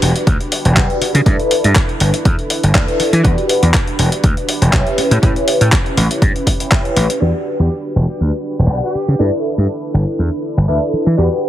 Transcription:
Already playing: D4 F#4 G4 B4
0.02 E1, open hi-hat, shaker
0.16 closed hi-hat, shaker
0.27 D2, kick, closed hi-hat
0.41 closed hi-hat, shaker
0.52 open hi-hat, shaker
0.65 E1, closed hi-hat, shaker
0.76 B1 D4 F#4 G4 B4, kick, clap, closed hi-hat
0.90 closed hi-hat, shaker
1.01 muted slap bass stroke, open hi-hat, shaker
1.15 C#3, closed hi-hat, shaker
1.26 G2 D4 E4 A4 B4, kick, closed hi-hat, shaker
1.40 closed hi-hat, shaker
1.51 open hi-hat, shaker
1.64 G2, closed hi-hat
1.75 kick, clap, closed hi-hat
1.89 closed hi-hat
2.00 G1, open hi-hat, shaker
2.14 closed hi-hat, shaker
2.25 E2, kick, closed hi-hat, shaker
2.39 closed hi-hat, shaker
2.50 open hi-hat
2.63 G1, closed hi-hat
2.74 D2 D4 E4 A4 B4, kick, clap, closed hi-hat
2.88 closed hi-hat, shaker
3.00 muted slap bass stroke, open hi-hat, shaker
3.13 E3, closed hi-hat, shaker
3.23 E2 D4 F#4 G4 B4, kick, closed hi-hat
3.38 closed hi-hat, shaker
3.49 open hi-hat, shaker
3.62 E2, closed hi-hat, shaker
3.74 kick, clap, closed hi-hat
3.87 closed hi-hat
3.99 E1, open hi-hat, shaker
4.12 closed hi-hat, shaker
4.24 D2, kick, closed hi-hat
4.37 closed hi-hat, shaker
4.48 open hi-hat, shaker
4.62 E1, closed hi-hat
4.73 C#4 E4 G4 B4, kick, clap, closed hi-hat
4.87 closed hi-hat, shaker
4.98 muted slap bass stroke, open hi-hat, shaker
5.11 A2, closed hi-hat
5.22 A2 C#4 E4 G4 B4, kick, closed hi-hat
5.36 closed hi-hat, shaker
5.48 open hi-hat, shaker
5.61 A2, closed hi-hat
5.72 kick, clap, closed hi-hat
5.86 closed hi-hat, shaker
5.97 A1, open hi-hat, shaker
6.10 closed hi-hat, shaker
6.22 G2, kick, closed hi-hat
6.35 closed hi-hat, shaker
6.47 kick, open hi-hat
6.60 closed hi-hat
6.71 C#4 E4 G4 B4, kick, clap, closed hi-hat
6.85 closed hi-hat, shaker
6.96 A1, open hi-hat, shaker
7.10 closed hi-hat
7.20 E2 D4 F#4 G4 B4
7.59 E2 G4
7.96 E1
8.21 D2
8.59 E1
8.70 B1 D4 G4 B4 F#5
8.84 G4
8.95 muted slap bass stroke
9.08 C#3
9.19 G2 D4 E4 A4 B4
9.58 G2
9.94 G1
10.19 E2
10.57 G1
10.68 D2 D4 E4 A4 B4
10.93 muted slap bass stroke
11.06 E3
11.17 E2 D4 F#4 G4 B4

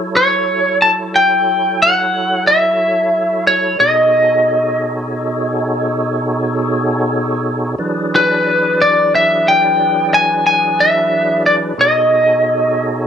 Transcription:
Already playing: F#3 E4 A4 C#5
0.17 C#5
0.82 A5
1.16 G5
1.82 F#5
2.47 E5
3.47 C#5
3.79 B2 D#4 F#4 G#4 A4 C#5 D#5
7.78 E3 F#3 D4 G#4 B4 D5
8.16 B4
8.82 D5
9.15 E5
9.48 G5
10.14 G#5
10.47 G#5
10.80 E5
11.46 D5
11.78 B2 D#4 F#4 G#4 A4 C#5 D#5

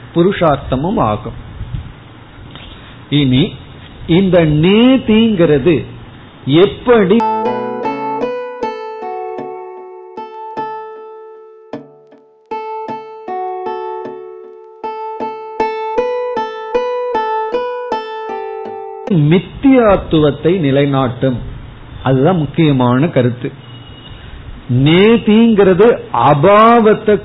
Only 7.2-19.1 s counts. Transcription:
Already playing: A2 A3 G4 A4
7.45 B2 B4
7.83 C#3 A4
8.21 D3 B4
8.63 A4
9.02 F#4
9.38 D3
10.17 A4
10.57 D3 A4
11.73 D3
12.51 A4
12.88 D3 A4
13.28 F#4
13.66 A4
14.05 D3
14.84 A4
15.20 D3 A4
15.60 A4
15.98 B4
16.36 D3 A4
16.74 B4
17.15 A4
17.52 A2 B4
17.92 A4
18.29 G4
18.65 A2
19.07 C4

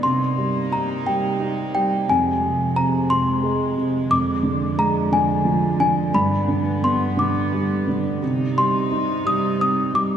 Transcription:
0.02 C3 A#3 D#4 C6
0.37 G3
0.72 G4 A#5
1.07 G3 G5
1.40 D#4
1.75 G3 G5
2.09 F2 G#3 G#5
2.44 C3
2.76 C4 A#5
3.10 C3 C6
3.43 G#3
3.77 C3
4.10 F2 D3 D6
4.43 D3
4.78 G#3 A#5
5.11 D3 G#5
5.45 F3
5.80 D3 G#5
6.13 G2 B3 B5
6.48 D3
6.83 B3 C6
7.17 D3 D6
7.52 G3
7.87 D3
8.22 C3 G3 D#4
8.57 G3 C6
8.91 D#4
9.25 G3 D#6
9.59 C4 D#6
9.93 G3 D6

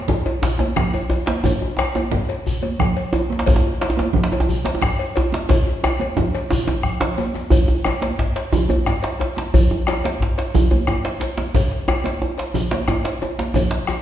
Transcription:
0.08 bombo rim, bombo low, djembe tone, low conga
0.26 cowbell, djembe slap, djembe tone
0.42 djembe slap, djembe bass, shekere
0.59 cowbell, djembe tone, high conga
0.76 bombo rim, bombo low, djembe slap, high conga, low conga
0.93 cowbell, djembe slap, djembe tone, shekere
1.10 bombo rim, cowbell, djembe slap, djembe tone, shekere
1.26 djembe slap, high conga
1.44 bombo low, cowbell, djembe tone, djembe bass, low conga, shekere
1.62 djembe tone
1.77 bombo rim, cowbell, djembe slap, djembe tone, high conga, shekere
1.95 cowbell, djembe tone, high conga
2.12 bombo rim, bombo low, djembe tone, low conga
2.29 cowbell, djembe slap
2.47 djembe bass, shekere
2.63 cowbell, high conga, djembe tone
2.80 bombo rim, bombo low, djembe slap, high conga, low conga
2.97 cowbell, djembe slap, shekere
3.13 bombo rim, cowbell, djembe slap, djembe tone, shekere
3.16 djembe tone
3.30 djembe slap, high conga
3.39 djembe slap
3.46 bombo low, cowbell, djembe tone, low conga, djembe bass, shekere
3.56 djembe tone
3.67 djembe tone
3.81 cowbell, djembe slap, high conga, shekere
3.90 djembe tone
3.97 cowbell, high conga, djembe tone
4.13 bombo rim, bombo low, djembe tone, low conga
4.24 djembe slap
4.32 cowbell, djembe slap, djembe tone
4.40 djembe tone
4.49 djembe bass, shekere
4.65 cowbell, djembe slap, high conga, djembe tone
4.75 djembe tone
4.82 bombo rim, bombo low, djembe slap, high conga, low conga
4.99 cowbell, djembe slap, shekere
5.16 bombo rim, cowbell, djembe slap, djembe tone, shekere
5.32 djembe slap, high conga
5.49 bombo rim, bombo low, cowbell, djembe tone, low conga, djembe bass, shekere
5.67 djembe tone
5.84 bombo rim, cowbell, djembe slap, djembe tone
6.00 bombo rim, cowbell, high conga
6.17 bombo rim, bombo low, djembe tone, high conga, low conga
6.34 cowbell, djembe slap, high conga, shekere
6.50 bombo rim, djembe tone, djembe bass, shekere
6.67 bombo rim, cowbell, djembe tone, low conga
6.83 bombo rim, bombo low, low conga, shekere
7.01 cowbell, djembe slap, low conga
7.18 bombo rim, cowbell, high conga, djembe tone, shekere
7.34 bombo rim, djembe slap, high conga, shekere
7.50 bombo low, cowbell, djembe slap, djembe bass, low conga, shekere
7.68 bombo rim, djembe bass
7.85 bombo rim, cowbell, djembe slap, djembe tone, high conga
8.02 cowbell, djembe slap, high conga
8.19 bombo rim, bombo low, djembe slap
8.36 bombo rim, cowbell, djembe slap
8.53 high conga, djembe tone, djembe bass, low conga, shekere
8.69 bombo rim, cowbell, djembe slap, high conga, djembe bass
8.86 bombo rim, bombo low, djembe slap, djembe tone
9.03 cowbell, djembe slap, high conga
9.20 cowbell, djembe slap, djembe tone
9.36 djembe slap, high conga
9.38 djembe slap
9.54 bombo low, cowbell, djembe slap, djembe bass, low conga, shekere
9.71 bombo rim, djembe bass
9.87 bombo rim, cowbell, djembe slap, djembe tone, high conga
10.04 cowbell, djembe slap, high conga
10.20 bombo rim, bombo low, djembe slap
10.38 bombo rim, cowbell, djembe slap
10.54 high conga, djembe tone, low conga, djembe bass, shekere
10.71 bombo rim, cowbell, djembe slap, high conga, djembe bass
10.87 bombo rim, bombo low, djembe slap, djembe tone
11.05 cowbell, djembe slap, high conga
11.20 cowbell, djembe slap, djembe tone
11.37 djembe slap, high conga
11.54 bombo low, cowbell, djembe slap, djembe bass, low conga, shekere
11.72 bombo rim
11.88 bombo rim, cowbell, djembe slap, djembe tone, high conga
12.04 cowbell, djembe slap, high conga
12.22 djembe slap, djembe tone
12.38 bombo rim, cowbell, djembe slap
12.39 djembe slap
12.54 high conga, djembe tone, low conga, djembe bass, shekere
12.71 bombo rim, cowbell, djembe slap, high conga
12.88 bombo rim, bombo low, djembe slap, djembe tone
13.04 cowbell, djembe slap, high conga
13.22 cowbell, djembe tone
13.39 djembe slap, high conga
13.54 bombo low, cowbell, djembe tone, djembe bass, low conga, shekere
13.71 bombo rim, djembe slap
13.87 bombo rim, djembe slap, djembe tone, shekere

